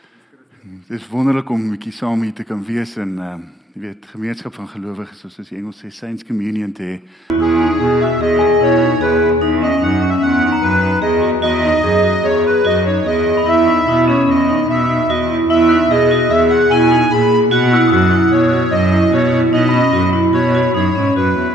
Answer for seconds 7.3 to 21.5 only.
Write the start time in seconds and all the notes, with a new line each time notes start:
7.40 E2 E4 G#4
7.60 D#4
7.80 B2 G#4
8.01 F#4 E5
8.20 E2 G#4 D#5
8.39 G#4 G#5
8.61 B2 E4 C#5
8.81 D#4
9.01 E2 G#4 B4
9.41 E2 D#4
9.62 C#4 D#5
9.82 F#2 D#4 F#5
10.02 C#4
10.09 E5
10.22 E2 F#5
10.42 D#4
10.52 A#5
10.62 F#2 B4
10.82 D#4
11.02 E2 G#4 D#5
11.22 F#4
11.42 E2 F#4 D#5
11.63 D#4
11.83 F#2 G#4
12.03 F#4
12.23 E2 G#4 C#5
12.44 G#4 B4
12.65 F#2 F#4 D#5
12.86 D#4 C#5
13.06 E2 G#4 D#5
13.37 B5
13.46 E2 E4 E5
13.67 D#4
13.88 B2 E4 D#6
14.08 C#4 C#5
14.29 E2 D#5
14.49 D#4
14.70 B2 E5
14.89 D#4
15.09 E2 F#4 D#5
15.30 E4
15.50 E2 E4 E5
15.69 D#4 F#6
15.90 B2 G#4 D#5
16.11 F#4
16.30 E2 G#4 E5
16.51 G#4 F#5
16.70 B2 E4 G#5
16.91 D#4
17.11 A#2 G#4 B5
17.51 B2 F#4 F#5
17.71 E4 E6
17.88 D#6
17.92 F#2 F#4 F#5
18.12 E4
18.32 B2 C#5
18.52 F#4
18.72 F#2 D#5
18.92 E4
19.12 B2 F#4 C#5
19.33 E4
19.53 B2 D#4 D#5
19.69 B5
19.73 C#4
19.93 F#2 F#4
20.13 E4
20.33 B2 F#4 C#5
20.55 F#4
20.74 F#2 D#4 C#5
20.95 G#2 C#4
21.16 F#2 F#4 B4
21.38 E2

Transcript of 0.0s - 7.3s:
Dit is wonderlik om 'n bietjie saam hier te kan wees in ehm uh, jy weet gemeenskap van gelowiges soos die Engels sê Saints Communion te